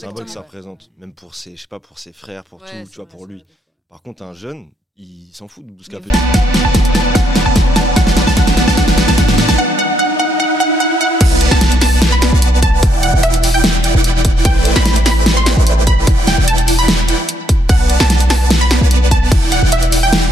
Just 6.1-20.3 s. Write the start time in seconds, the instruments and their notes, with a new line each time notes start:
Already playing: 808-style bass B1, supersaw synth B3 B4 D5 F#5 A5, riser
6.14 synth pluck A5, snare, closed hi-hat
6.34 808-style bass E1, supersaw synth B3 B4 D5 F#5 A5, synth pluck F#5, kick, snare, closed hi-hat
6.54 snare, closed hi-hat
6.65 808-style bass E1, supersaw synth B3 B4 D5 F#5 A5, synth pluck A5
6.75 kick, snare, closed hi-hat
6.85 closed hi-hat
6.95 synth pluck A5, snare, closed hi-hat
7.15 808-style bass E1, supersaw synth B3 B4 D5 F#5 A5, synth pluck F#5, kick, snare, closed hi-hat
7.36 snare, closed hi-hat
7.46 808-style bass E1, supersaw synth B3 B4 D5 F#5 A5, synth pluck A5
7.56 kick, snare, closed hi-hat
7.76 synth pluck A5, snare, closed hi-hat
7.96 808-style bass A1, supersaw synth B3 B4 D5 F#5 A5, synth pluck F#5, kick, snare, closed hi-hat
8.07 snare
8.17 snare, closed hi-hat
8.27 808-style bass A1, supersaw synth B3 B4 D5 F#5 A5, synth pluck A5, snare
8.37 808-style bass A1, supersaw synth B3 B4 D5 F#5 A5, synth pluck F#5, kick, snare, closed hi-hat
8.47 snare, closed hi-hat
8.57 snare, closed hi-hat
8.67 808-style bass A1, supersaw synth B3 B4 D5 F#5 A5, synth pluck A5, snare
8.77 808-style bass A1, supersaw synth B3 B4 D5 F#5, synth pluck F#5, kick, snare, closed hi-hat
8.88 snare
8.98 snare, closed hi-hat
9.08 808-style bass A1, supersaw synth B3 B4 D5 F#5 A5, synth pluck A5, snare
9.18 808-style bass A2, supersaw synth B3 D5 A5, synth pluck F#5, kick, snare, closed hi-hat
9.28 snare
9.38 snare, closed hi-hat
9.49 808-style bass A1, supersaw synth B3 B4 D5 F#5 A5, synth pluck A5, snare
9.58 synth pluck F#5
9.79 synth pluck F#5
9.99 synth pluck F#5
10.19 synth pluck F#5
10.40 synth pluck F#5
10.60 synth pluck F#5
10.80 synth pluck F#5
11.01 synth pluck F#5
11.20 808-style bass B1, supersaw synth B3 B4 D5 F#5 A5, synth pluck F#5, kick, closed hi-hat, crash, impact
11.41 closed hi-hat
11.51 808-style bass B1, supersaw synth B3 B4 F#5, synth pluck A5, snare
11.61 snare, closed hi-hat
11.72 closed hi-hat
11.81 synth pluck A5, snare, open hi-hat
12.02 snare, closed hi-hat
12.12 synth pluck B5
12.22 snare, closed hi-hat
12.32 808-style bass B1, supersaw synth B3 B4 D5 F#5 A5
12.42 closed hi-hat
12.62 synth pluck A5, kick, closed hi-hat
12.83 808-style bass E1, supersaw synth E3, kick, closed hi-hat
13.03 synth pluck F#5, closed hi-hat
13.13 808-style bass E1, supersaw synth E3 E4 D5 F#5 G5
13.23 synth pluck E5, closed hi-hat
13.34 closed hi-hat
13.44 open hi-hat
13.54 synth pluck G5
13.64 snare, closed hi-hat
13.84 closed hi-hat
13.95 808-style bass E1, supersaw synth E3 E4 D5 F#5 G5
14.04 closed hi-hat
14.25 kick, closed hi-hat
14.45 808-style bass A1, supersaw synth A3 B4 C5, synth pluck G5, kick, closed hi-hat
14.65 closed hi-hat
14.76 808-style bass A1, supersaw synth A3 E4 D5 G5, synth pluck B5, snare
14.86 snare, closed hi-hat
14.96 closed hi-hat
15.06 synth pluck B5, snare, open hi-hat
15.26 snare, closed hi-hat
15.37 synth pluck C6
15.46 snare, closed hi-hat
15.57 808-style bass A1, supersaw synth A3 E4 B4 C5 D5 G5
15.67 closed hi-hat
15.87 synth pluck B5, kick, closed hi-hat
16.07 808-style bass E1, supersaw synth E3 E4 D5 F#5 G5, kick, closed hi-hat
16.27 synth pluck G5, snare, closed hi-hat
16.38 808-style bass E1, supersaw synth E3 E4 D5 F#5 G5
16.48 synth pluck A5, closed hi-hat
16.58 closed hi-hat
16.68 open hi-hat
16.79 synth pluck B5
16.88 snare, closed hi-hat
17.08 closed hi-hat
17.29 closed hi-hat
17.49 kick, closed hi-hat
17.69 808-style bass B1, supersaw synth B3 B4 D5 F#5 A5, synth pluck F#5, kick, closed hi-hat, crash
17.90 closed hi-hat
18.00 808-style bass B1, supersaw synth B3 B4 D5 F#5 A5, synth pluck A5, snare
18.10 snare, closed hi-hat
18.20 closed hi-hat
18.30 synth pluck A5, snare, open hi-hat
18.50 snare, closed hi-hat, crash
18.61 synth pluck B5
18.71 snare, closed hi-hat
18.81 808-style bass B1, supersaw synth B3 B4 D5 F#5 A5
18.91 closed hi-hat
19.11 synth pluck A5, kick, closed hi-hat
19.31 808-style bass E1, supersaw synth E3 E4 D5 F#5 G5, kick, closed hi-hat, crash
19.52 synth pluck F#5, closed hi-hat
19.62 808-style bass E1, supersaw synth E3 E4 D5 F#5 G5
19.72 synth pluck E5, closed hi-hat
19.83 closed hi-hat
19.92 open hi-hat
20.03 synth pluck G5
20.13 snare, closed hi-hat, crash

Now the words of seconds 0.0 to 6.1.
Le symbole que ça représente, même pour ses, je sais pas, pour ses frères, pour Ouais, tout, tu vois, vrai, pour lui. Par contre, un jeune, il s'en fout de Mais Bouscapé.